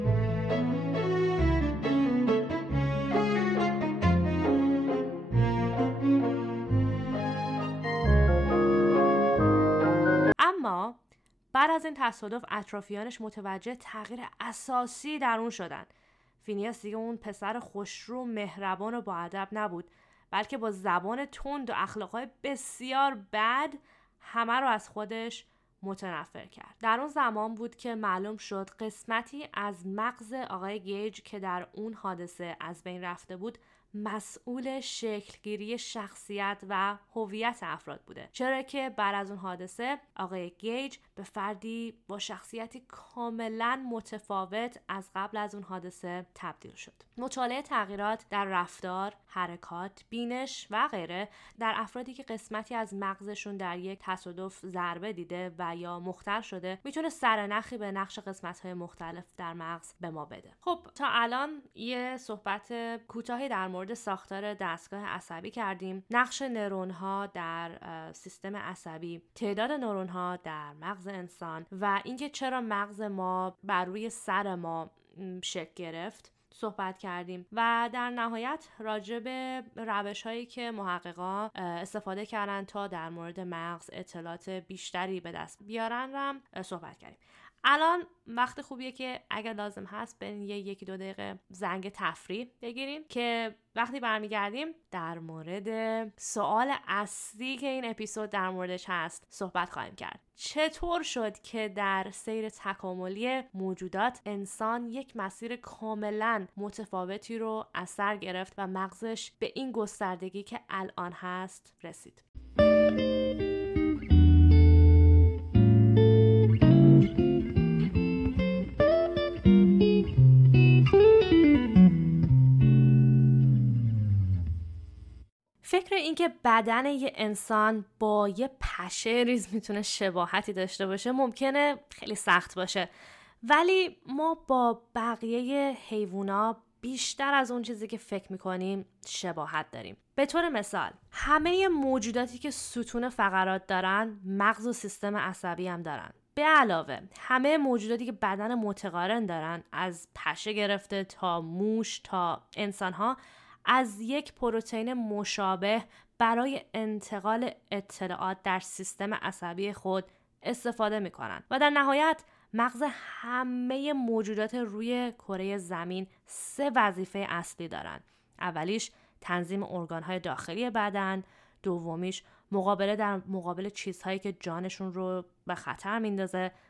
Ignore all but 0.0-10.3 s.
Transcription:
Already playing: E4
0.05 A1 A2 A3
0.28 E3
0.50 B3 E4 A4 C#5 E5
0.73 C#4 C#5
0.94 F#4 A4 C#5 E5
1.17 C#4
1.38 C#2 C#3 E4
1.61 A3 D4
1.83 C#4 E4 A4 C#5 E5
2.05 B3 C#5
2.27 A3 A4 C#5 E5
2.49 C#4 E4
2.71 C#2 C#3 C#4
2.92 G#3
3.14 F4 G#4 C#5 F5
3.36 F#4 C#5
3.58 F4 G#4 C#5 F5
3.79 C#4 D#4
4.01 F2 F3 F4
4.23 C4 D#4
4.45 C#4 G#4 C5 F5
4.67 F5
4.90 C4 G#4 C5 F5
5.12 F4
5.34 A#1 A#2 A#3
5.56 F3
5.77 C4 F4 A#4 C#5 F5
6.00 C#4 C#5
6.22 A#3 A#4 C#5 F5
6.46 C#4
6.68 G#1 G#2 C4
6.91 D#3
7.14 G#4 D#5 G#5
7.37 D#5
7.60 G#4 D#5 A#5
7.83 A#3 D#4 C6 A#6
8.05 C#2 C#3 G#3 C#4 F4 C#5 G#6
8.28 F3 G#3 F6
8.50 D#3 F4 G#4 C#5 G#5 D#6
8.73 F4
8.94 C#3 F4 G#4 C#5 F5 G#5 C#6
9.17 G#3
9.38 G#1 G#2 D#3 C4 D#4 C5 D#5 D#6
9.61 D#3
9.82 F3 D#4 G#4 C5 G#5 F6
10.05 F#3 D#4 F#6
10.27 G#3 D#4 G#4 C5 G#5 G#6

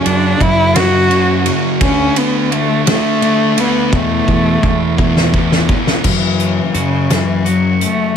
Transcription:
Already playing: F#2 C#3 F#3
0.06 F#2 D4, ride
0.40 F#2 E4, kick, ride
0.74 F#2 C#3 F#3 F#4, snare, ride
1.10 F#2 C#3 F#3, ride
1.45 F#2 C#3 F#3, ride
1.81 D2 D3 A3 C#4 D4, kick, ride
2.16 B3, ride
2.52 A3, ride
2.86 D3 A3 D4, snare, ride
3.21 D3 A3 D4, ride
3.56 D3 A3 B3 D4, ride
3.91 E2 B2 E3, kick
3.96 A3
4.28 E2, kick
4.63 E2, kick
4.97 E2 B2 E3, kick
5.01 A3
5.17 snare
5.32 E2 B2 E3, kick
5.52 snare
5.68 E2 B2 E3, kick
5.87 snare
6.03 F#2 C#3 E3 F#3, kick, crash
6.40 A3, closed hi-hat
6.74 F#2 C#3 F#3 F#4, closed hi-hat
7.09 F#2 C#3 E3 F#3 C#4, snare, closed hi-hat
7.44 F#2 C#3 F#3 F#4, closed hi-hat
7.80 A3 C#4, closed hi-hat

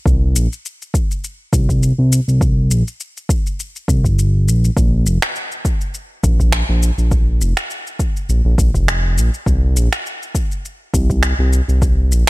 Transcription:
0.06 C2, kick, shaker
0.35 A#1, shaker
0.53 shaker
0.66 shaker
0.82 shaker
0.94 kick, shaker
1.11 shaker
1.24 shaker
1.53 C2, kick, shaker
1.69 kick, shaker
1.83 shaker
1.99 C2
2.12 shaker
2.28 C2, shaker
2.41 kick, shaker
2.71 A#1, shaker
2.88 shaker
3.00 shaker
3.17 shaker
3.29 kick, shaker
3.46 shaker
3.60 shaker
3.76 shaker
3.88 C2, kick, shaker
4.04 G1, kick, shaker
4.19 shaker
4.47 A#1, shaker
4.64 shaker
4.77 A#1, kick, shaker
5.06 F1, shaker
5.22 finger snap, shaker
5.36 shaker
5.52 shaker
5.65 kick, shaker
5.81 shaker
5.94 shaker
6.23 A#1, kick, shaker
6.40 kick, shaker
6.52 finger snap, shaker
6.69 A#1
6.83 shaker
6.98 A#1, shaker
7.11 kick, shaker
7.41 F1, shaker
7.57 finger snap, shaker
7.70 shaker
7.87 shaker
7.99 kick, shaker
8.17 shaker
8.29 A#1, shaker
8.45 A#1
8.58 A#1, kick, shaker
8.74 F1, kick, shaker
8.88 finger snap, shaker
9.17 A#1, shaker
9.34 shaker
9.46 C2, kick, shaker
9.76 A#1, shaker
9.93 finger snap, shaker
10.06 shaker
10.23 shaker
10.35 kick, shaker
10.51 shaker
10.65 shaker
10.94 C2, kick, shaker
11.10 kick, shaker
11.23 finger snap, shaker
11.39 C2
11.53 shaker
11.68 C2, shaker
11.82 kick, shaker
12.12 A#1, shaker

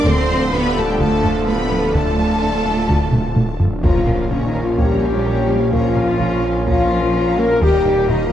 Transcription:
0.05 D1 D2 D3 F3 A3 C4 D4 F4 A4 C5 C6, taiko
0.29 D2 F3
0.53 D2 B3 D4 G4 B4 B5
0.77 D2 A3 A4 A5
0.88 G3 G4 G5
1.00 D2 D3 A3 A4 A5, taiko
1.24 D2 A3, taiko low
1.47 D2 A3 B3 G4 B4 B5
1.71 D2 F3
1.94 D2 D3 A3 F4 A4 A5, taiko
2.18 D2 F3
2.42 D2 D4
2.65 D2 A3
2.89 D2 D3, taiko
3.12 D2 A3, taiko low-mid
3.36 D2 A3, taiko low-mid
3.60 D2 F3, taiko low
3.82 A#1 F3 A#3 C#4 F4 C#5 A#5, taiko, impact
4.07 A#3 A#4 F5, taiko low-mid
4.30 C#3 C#4 F4 C#5 A#5, taiko low-mid
4.47 D#3 D#4
4.54 A#3 A#4 F5
4.62 F3 F4
4.78 G3 A#3 C#4 G4 C#5 A#5, taiko
5.01 A#3 F4 A#4 F5
5.24 C#4 A#4 C#5 A#5
5.48 A#3 C#4 A#4 F5
5.72 F3 A#3 C#4 F4 C#5 A#5, taiko
5.96 A#3 A#4 F5, taiko low-mid
6.20 C#4 F4 C#5 A#5, taiko low-mid
6.44 A#3 A#4 F5
6.67 F3 A#3 C#4 F4 C#5 A#5, taiko
6.91 A#3 F4 A#4 F5
7.14 C#4 A#4 C#5 A#5
7.38 A#3 C#4 A#4 F5
7.61 D#1 D#2 D#3 G3 A#3 D#4 G4 A#4 D#5 A#5, taiko
7.85 A#3 D#4 A#4 G5, taiko low-mid
8.08 D#3 G3 A#3 D#4 D#5 A#5, taiko low-mid
8.25 F3 F4

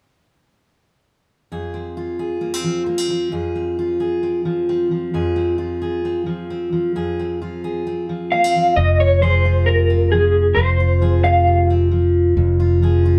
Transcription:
1.52 F2 G#4
1.74 C4
1.97 F4
2.19 G#4
2.41 A#3
2.54 C4
2.64 F3
2.86 A#3
2.98 C4
3.10 F3
3.32 F2 G#4
3.55 C4
3.79 F4
4.00 G#4
4.23 C4
4.45 F3
4.69 C4
4.91 F3
5.14 F2 G#4
5.36 C4
5.58 F4
5.82 G#4
6.05 C4
6.26 F3
6.50 C4
6.73 F3
6.95 F2 G#4
7.19 C4
7.42 F4
7.64 G#4
7.87 C4
8.09 F3
8.32 A#3 F5
8.44 C4
8.56 F3
8.76 F1 F2 D#5
9.00 F4 C#5
9.22 F3 G#4 C5
9.45 F4
9.66 C3 A#4
9.90 C4
10.12 F3 G#4
10.55 F1 F2 C5
10.80 F4
11.01 F3 G#4
11.24 F4 F5
11.47 C3
11.70 C4
11.91 F3
12.37 F1 F2
12.60 F4
12.82 F3 G#4
13.06 F4

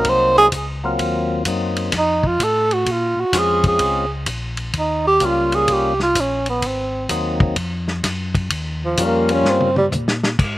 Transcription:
Already playing: F#3 A#3 C4 D#4 A#4
0.05 C2, kick, ride
0.09 C5
0.37 G#4, snare
0.52 C#2, kick, hi-hat pedal, ride
0.84 F#3 A#3 C4 F4
0.99 D#2, kick, ride
1.45 F#2 F#3 A#3 C4 D#4, kick, hi-hat pedal, ride
1.76 ride
1.92 F2, kick, snare, ride
1.98 D#4
2.23 F4, kick
2.39 A2, kick, hi-hat pedal, ride
2.44 A4
2.71 F#4, ride
2.86 A#2, kick, ride
2.92 F4
3.16 A#2 F#4
3.32 F2 G#3 C4 C#4 F4, kick, snare, hi-hat pedal, ride
3.38 G#4
3.64 G#4, kick, ride
3.79 C#2, kick, ride
4.26 A#1, kick, hi-hat pedal, ride
4.57 ride
4.73 D#2, kick, ride
4.79 D#4
5.07 G4
5.20 C#2 G3 A#3 C#4 F4, kick, hi-hat pedal, ride
5.25 F4
5.52 G#4, ride
5.67 C2, kick, ride
5.73 G4
6.00 F4, snare
6.15 A#1, kick, hi-hat pedal, ride
6.20 C#4
6.46 B3, ride
6.62 G#1, kick, ride
6.67 C4
7.09 D#2 F#3 A#3 C4 D#4, kick, hi-hat pedal, ride
7.40 kick
7.56 F2, kick, ride
7.88 snare
8.03 F#2, kick, snare, hi-hat pedal, ride
8.35 kick, ride
8.50 D#2, kick, ride
8.85 F3
8.97 F2 G3 A#3 C#4 F4, kick, hi-hat pedal, ride
9.03 A#3
9.29 C#4, ride
9.43 G2, snare
9.49 C4
9.61 high tom
9.76 G3, high tom
9.91 A#2, floor tom, hi-hat pedal
10.08 snare
10.23 snare
10.39 G#2, kick, crash

